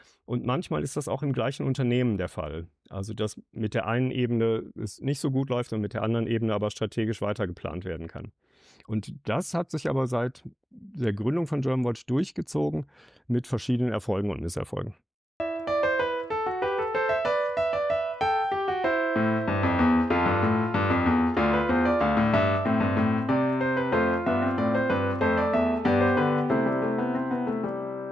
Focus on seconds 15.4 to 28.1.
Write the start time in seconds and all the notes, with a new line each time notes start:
Already playing: E4 E5
15.67 D5
15.83 C5
15.99 B4
16.30 A4
16.46 F#4
16.62 G4 B4
16.78 A4
16.95 A4 C5
17.09 E5
17.25 B4 D5
17.57 E5
17.73 D5
17.90 E5
18.21 A4 G5
18.52 G4
18.68 F#4
18.84 E4 C5
19.16 A2
19.48 G2
19.63 F2
19.79 E2
20.10 F2 F4 A4
20.26 G2
20.43 A2
20.74 G2
20.90 F2
21.06 E2
21.37 D2 F4 D5
21.53 B4
21.69 E2 C5
21.85 D5
22.01 D2 D4 F5
22.17 A2
22.33 G2 E5
22.65 A2 C4
22.80 G2
22.97 A2
23.29 C3 D5
23.61 C5
23.77 B4
23.92 F2 A3 F4 C5
24.26 G2 B3 E5
24.42 C4
24.58 A2 D5
24.75 C5
24.90 G2 B4
25.21 F2 A3 A4 C5
25.37 D5
25.53 E2 E5
25.85 G2 B3 G4 D5
26.01 C5
26.17 D3 B4
26.50 C3 A3 E4 C5
26.66 G3
26.82 A3
26.98 B3
27.15 C4
27.31 B3
27.47 A3
27.64 G3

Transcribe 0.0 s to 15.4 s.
Und manchmal ist das auch im gleichen Unternehmen der Fall. Also dass mit der einen Ebene es nicht so gut läuft und mit der anderen Ebene aber strategisch weitergeplant werden kann. Und das hat sich aber seit der Gründung von Germanwatch durchgezogen mit verschiedenen Erfolgen und Misserfolgen.